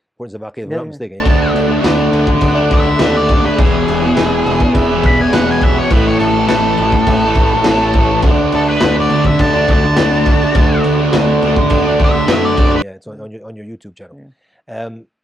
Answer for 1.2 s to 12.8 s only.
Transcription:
<<
  \new Staff \with { instrumentName = "Lead electric guitar" } { \time 4/4 \key d \lydian \tempo 4 = 103 a''8 r2 e''8 e''16 d''8 b'16 | gis'2 r8 b''16 gis''16 fis''16 gis''16 e''16 cis''16 | b'16 cis''16 a'8 a'2. | r8 a'16 b'8 d''8 e''16 a''8 a''4.~ |
a''8 r2 e''8 e''16 d''8 b'16 | }
  \new Staff \with { instrumentName = "Transistor combo organ" } { \time 4/4 \key d \lydian <a' d'' fis''>4 <a' d'' fis''>4 <a' d'' fis''>4 <a' d'' fis''>4 | <gis' b' e''>4 <gis' b' e''>4 <gis' b' e''>4 <gis' b' fis''>4 | <e' a' cis''>4 <e' a' b'>4 <e' a' b'>4 <e' a' cis''>4 | <fis' a' d''>4 <fis' a' d''>4 <fis' a' d''>4 <fis' a' d''>4 |
<fis' a' d''>4 <fis' a' d''>4 <fis' a' d''>4 <fis' a' d''>4 | }
  \new Staff \with { instrumentName = "Distorted electric guitar" } { \time 4/4 \key d \lydian <d a d'>8. <a d'>16 <d a d'>8 <d a d'>8. <a d'>16 <d a d'>8 <d a d'>8 <d a d'>8 | <e, b, e>8. <b, e>16 <e, b, e>8 <e, b, e>8. <b, e>16 <e, b, e>8 <e, b, e>8 <e, b, e>8 | <a, e a>8. <e a>16 <a, e a>8 <a, e a>8. <e a>16 <a, e a>8 <a, e a>8 <a, e a>8 | <d a d'>8. <a d'>16 <d a d'>8 <d a d'>8. <a d'>16 <d a d'>8 <d a d'>8 <d a d'>8 |
<d a d'>8. <a d'>16 <d a d'>8 <d a d'>8. <a d'>16 <d a d'>8 <d a d'>8 <d a d'>8 | }
  \new Staff \with { instrumentName = "Picked electric bass" } { \clef bass \time 4/4 \key d \lydian d,8 d,8 d,8 d,8 d,8 d,8 dis,4 | e,,8 e,,8 e,,8 e,,8 e,,8 e,,8 e,,4 | a,,8 a,,8 a,,8 a,,8 a,,8 a,,8 a,,4 | d,8 d,8 d,8 d,8 d,8 d,8 d,4 |
d,8 d,8 d,8 d,8 d,8 d,8 fis,4 | }
  \new DrumStaff \with { instrumentName = "Drums" } \drummode { \time 4/4 <cymc bd>8 cymc8 <cymc sn>8 cymc16 bd16 <cymc bd>8 <cymc bd>8 <cymc sn>8 <cymc bd>8 | <cymc bd>8 cymc8 <cymc sn>8 cymc16 bd16 <cymc bd>8 <cymc bd>8 <cymc sn>8 <cymc bd>8 | <cymc bd>8 cymc8 <cymc sn>8 cymc16 bd16 <cymc bd>8 <cymc bd>8 <cymc sn>8 <cymc bd>8 | <cymc bd>8 cymc8 <cymc sn>8 cymc16 bd16 <cymc bd>8 <cymc bd>8 <cymc sn>8 <cymc bd>8 |
<cymc bd>8 cymc8 <cymc sn>8 cymc16 bd16 <cymc bd>8 <cymc bd>8 <cymc sn>8 <cymc bd>8 | }
>>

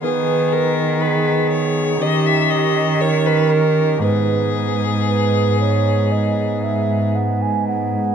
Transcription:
<<
  \new Staff \with { instrumentName = "Flute" } { \time 4/4 \key gis \minor \tempo 4 = 58 b'8 r8 gis'4 g'4 ais'4 | b'4 b'8 cis''8 dis''8 e''8 fis''16 gis''16 fis''8 | }
  \new Staff \with { instrumentName = "Violin" } { \time 4/4 \key gis \minor gis'8 ais'8 b'8 cis''8 dis''16 e''16 dis''8 cis''16 b'16 ais'8 | gis'2. r4 | }
  \new Staff \with { instrumentName = "Pipe organ" } { \time 4/4 \key gis \minor <dis b dis' gis'>2 <dis cis' dis' g'>2 | <gis, gis b dis' gis'>1 | }
  \new Staff \with { instrumentName = "Cello" } { \clef bass \time 4/4 \key gis \minor dis2 dis2 | gis,1 | }
>>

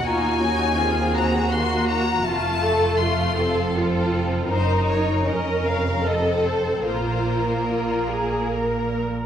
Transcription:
<<
  \new Staff \with { instrumentName = "Violin section" } { \time 3/4 \key bes \minor \tempo 4 = 78 aes''4. bes''8 c'''8 bes''8 | a''4 c'''4 r4 | c''8 des''8 ees''8 f''8 ees''8 c''8 | c''4 bes'4 r4 | }
  \new Staff \with { instrumentName = "Viola section" } { \time 3/4 \key bes \minor f'8 ees'8 f'8 ges'4. | f'8 a'8 f'8 a'8 f'4 | ees'4 bes'4 a'4 | f'4 f'8 aes'8 bes'4 | }
  \new Staff \with { instrumentName = "Violin section" } { \time 3/4 \key bes \minor << { ges'4 aes'4 ges'4 | f'2 a'4 | bes'4 bes'4 a'4 | bes'2~ bes'8. r16 | } \\ { ees'8 des'8 c'4 bes4 | a4 a8 c'8 c'4 | ees'4 des'4 c'4 | bes2~ bes8. r16 | } >> }
  \new Staff \with { instrumentName = "Cello section" } { \clef bass \time 3/4 \key bes \minor ees,2. | f,2. | ges,4 f,2 | bes,2~ bes,8. r16 | }
  \new Staff \with { instrumentName = "Double bass section" } { \clef bass \time 3/4 \key bes \minor ees,2. | f,,2. | ges,,4 f,,2 | bes,,2~ bes,,8. r16 | }
>>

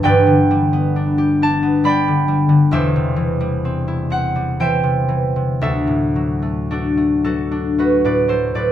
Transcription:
<<
  \new Staff \with { instrumentName = "Harp" } { \time 3/4 \key g \major \tempo 4 = 63 << { <g'' a''>4. a''8 b''4 | e''4. fis''8 g''4 | e''4 d''8 a'8 b'16 d''16 c''16 d''16 | } \\ { <g' b' d''>2 <d'' g''>4 | <g' c''>2 <c'' e''>4 | a'4 <fis' a'>8 fis'8 fis'16 b'16 a'16 b'16 | } >> }
  \new Staff \with { instrumentName = "Harp" } { \clef bass \time 3/4 \key g \major <g,, g, g>16 d16 g16 b16 d'16 g'16 d'16 b16 g16 d16 g16 d16 | <e,, e,>16 c16 e16 g16 c'16 e'16 c'16 g16 e16 c16 e16 c16 | d,16 a,16 fis16 a16 d'16 a16 fis16 d'16 a16 a,16 fis16 a,16 | }
>>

